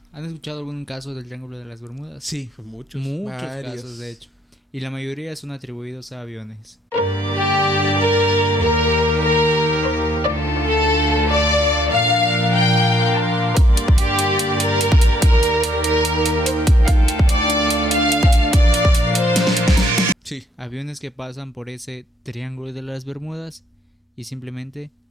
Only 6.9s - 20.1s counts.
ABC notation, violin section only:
X:1
M:4/4
L:1/8
Q:"Swing 16ths" 1/4=145
K:Gm
V:1 name="Violin section"
B2 G3 B3 | B3 B3 c2 | d2 A3 d3 | f3 g3 a2 |
B2 G3 B3 | B3 B3 c2 | f2 d3 f3 | d3 c3 B2 |]